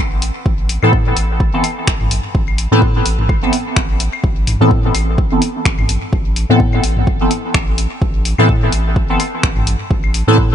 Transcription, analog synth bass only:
0.00 A1
0.46 A1
0.83 A2
1.17 A1
1.53 G1
1.87 A1
2.35 A1
2.72 A2
3.06 A1
3.42 G1
3.76 A1
4.24 A1
4.61 A2
4.95 A1
5.31 G1
5.65 A1
6.13 A1
6.50 A2
6.83 A1
7.20 G1
7.54 A1
8.02 A1
8.38 A2
8.73 A1
9.09 G1
9.43 A1
9.91 A1
10.27 A2

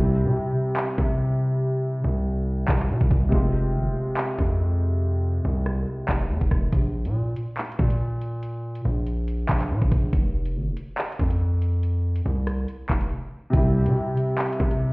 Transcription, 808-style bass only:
Already playing: C2
0.24 C3
0.98 C3
2.04 C2
2.68 C2
2.89 C3
3.01 C2
3.11 C2
3.32 F1
3.75 G#1
3.86 F1
4.39 F2
5.45 C2
6.09 F1
6.30 F2
6.41 F1
6.51 F1
6.72 A#1
7.05 A#2
7.79 A#2
8.85 A#1
9.49 A#1
9.70 A#2
9.82 A#1
9.92 A#1
10.13 F1
10.55 G#1
10.67 F1
11.19 F2
12.26 C2
12.90 F1
13.53 C2
13.86 C3
14.60 C3

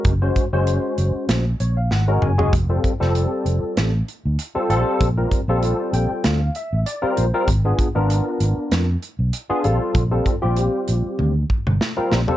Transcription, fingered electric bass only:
0.05 F#1
0.53 F#1
0.98 F#1
1.15 muted fingered electric bass stroke
1.29 A#1
1.60 A#1
1.91 G#1
2.22 F#1
2.53 F1
3.01 F1
3.45 F1
3.63 muted fingered electric bass stroke
3.78 A1
4.25 D2
4.56 muted fingered electric bass stroke
4.70 A#1
5.01 A#1
5.48 A#1
5.93 A#1
6.11 muted fingered electric bass stroke
6.25 D2
6.73 A1
7.03 muted fingered electric bass stroke
7.18 A#1
7.48 G#1
7.96 G#1
8.40 G#1
8.57 muted fingered electric bass stroke
8.72 F2
9.19 B1
9.50 muted fingered electric bass stroke
9.65 A#1
9.95 A#1
10.44 A#1
10.89 A#1
11.06 muted fingered electric bass stroke
11.20 D2
11.67 G1
11.98 muted fingered electric bass stroke
12.12 A#1

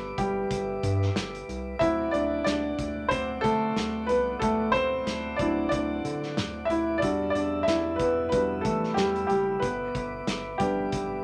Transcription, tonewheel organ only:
Already playing: B4 E5 D6
1.81 D5 F#5
7.03 D5 E5 E6
9.63 B4 D6

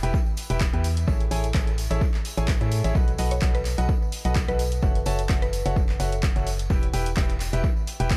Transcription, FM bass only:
0.03 E1
0.50 E1
0.74 E2
1.08 A1
1.31 A1
1.55 A1
1.91 A1
2.38 A1
2.61 A2
2.84 A1
2.95 B1
3.19 B1
3.42 B1
3.78 B1
4.25 B1
4.48 B1
4.83 F#1
5.06 F#1
5.30 F#1
5.66 F#1
6.00 F#1
6.36 F#1
6.70 E1
6.94 E1
7.17 E1
7.53 E1
8.00 E1

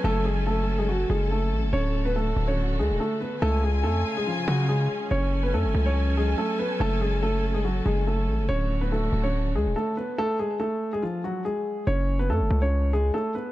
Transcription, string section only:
Already playing: F#3 C#4 A4 G#5
1.73 D3 A3 F#4
3.42 C#3 C#4 F4 G#5
5.11 F#3 A4 G#5
8.49 D3 A3 F#4

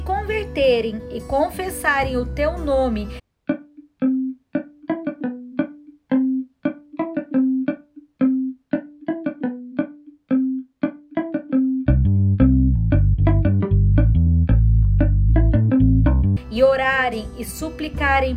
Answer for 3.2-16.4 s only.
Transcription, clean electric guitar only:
3.49 D4
4.02 C4
4.55 D4
4.90 E4
5.07 D4
5.24 B3
5.59 D4
6.12 C4
6.65 D4
6.99 E4
7.17 D4
7.34 C4
7.68 D4
8.21 C4
8.73 D4
9.08 E4
9.26 D4
9.43 B3
9.79 D4
10.31 C4
10.83 D4
11.17 E4
11.34 D4
11.53 C4
11.88 D4
12.40 C4
12.92 D4
13.27 E4
13.45 D4
13.62 G3
13.98 D4
14.49 muted clean electric guitar stroke
15.01 D4
15.36 E4
15.54 D4
15.72 C4
16.06 D4

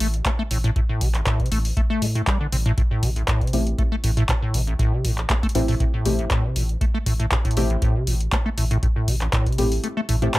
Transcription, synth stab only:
3.53 A3 C4 E4 G4
5.55 A3 C4 E4 G4
6.05 A3 C4 E4 G4
7.57 A3 C4 E4 G4
9.58 A3 C4 E4 G4
10.22 A3 C4 E4 G4

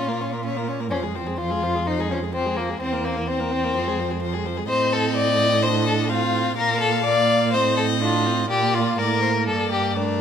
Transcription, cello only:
Already playing: A#2
0.91 F2
2.81 E2
3.75 F2
4.69 A2
6.57 A#2
7.53 A2
8.50 A#2
8.98 A2
9.47 G2

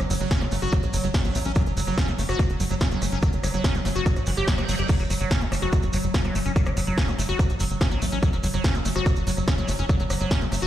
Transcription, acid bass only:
0.10 F#3
0.21 F#3
0.31 C#4
0.41 F#3
0.52 A3
0.62 F#4
0.73 F#3
0.93 F#3
1.04 F#3
1.14 C#4
1.25 F#3
1.35 A3
1.46 C#4
1.56 F#3
1.77 F#3
1.87 F#3
1.98 C#4
2.08 F#3
2.19 A3
2.29 F#4
2.39 F#3
2.60 F#3
2.71 F#3
2.81 C#4
2.91 F#3
3.02 A3
3.12 C#4
3.23 F#3
3.44 F#3
3.54 F#3
3.64 C#4
3.75 F#3
3.85 A3
3.96 F#4
4.06 F#3
4.27 E3
4.37 G4
4.48 F#3
4.58 F#3
4.68 F#3
4.79 G4
4.89 F#3
5.00 F#3
5.10 F#3
5.21 F#3
5.31 C#4
5.41 F#3
5.52 A3
5.62 F#4
5.73 F#3
5.93 F#3
6.14 C#4
6.25 F#3
6.35 A3
6.46 C#4
6.56 F#3
6.66 F#3
6.77 F#3
6.87 F#3
6.98 C#4
7.08 F#3
7.18 A3
7.29 F#4
7.39 F#3
7.60 F#3
7.81 C#4
7.91 F#3
8.02 A3
8.12 C#4
8.23 F#3
8.33 F#3
8.43 F#3
8.54 F#3
8.64 C#4
8.75 F#3
8.85 A3
8.96 F#4
9.06 F#3
9.27 F#3
9.48 C#4
9.58 F#3
9.69 A3
9.79 C#4
9.89 F#3
10.00 F#3
10.10 F#3
10.21 F#3
10.31 C#4
10.41 F#3
10.52 A3
10.62 F#4

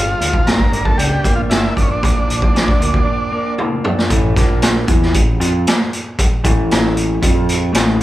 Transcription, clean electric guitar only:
Already playing: G2
0.19 F3
0.47 D4
0.71 A#3
0.98 D4
1.24 A#3
1.51 F3
1.77 D4
2.02 A#2
2.28 F3
2.54 D4
2.80 A#3
3.05 D4
3.32 A#3
3.58 F3
3.84 D4
4.09 A2 E3 A3
4.36 A#2 F3 A#3
4.87 E3 B3 E4
5.16 A2 E3
5.40 F3 C4 F4
6.44 A2 E3 A3
7.22 F3 C4 F4
7.73 A2 E3 A3

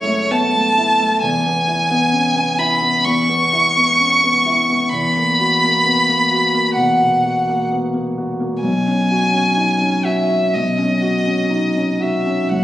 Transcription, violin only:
Already playing: C#5
0.31 A5
1.22 G#5
2.58 B5
3.04 C#6
4.89 B5
6.75 F#5
8.63 G#5
10.05 E5
10.54 D#5
12.01 E5
12.53 F#5

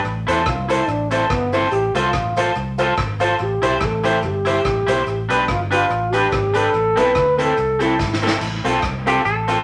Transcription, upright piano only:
0.27 E4 A4 C5
0.69 E4 A4 C5
1.11 E4 A4 C5
1.52 E4 A4 C5
1.95 F4 A4 C5
2.37 F4 A4 C5
2.78 F4 A4 C5
2.98 A4 C5
3.20 F4 A4 C5
3.62 E4 G4 C5
4.04 E4 G4 C5
4.46 E4 G4 C5
4.88 E4 G4 C5
5.29 D4 G4 B4
5.71 D4 G4 B4
6.13 D4 G4 B4
6.32 G4 B4
6.55 D4 G4 B4
6.96 C4 E4 A4
7.38 C4 E4 A4
7.81 C4 E4 A4
8.22 C4 E4 A4
8.64 C4 F4 A4
9.06 C4 F4 A4
9.47 C4 F4 A4

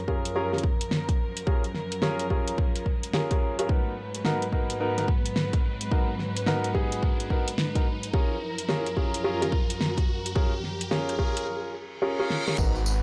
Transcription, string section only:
Already playing: F#2 F3 A#4
3.69 G#2 F#3 B4
8.13 F#2 F3 A#4
12.58 G#3 F#4 B4

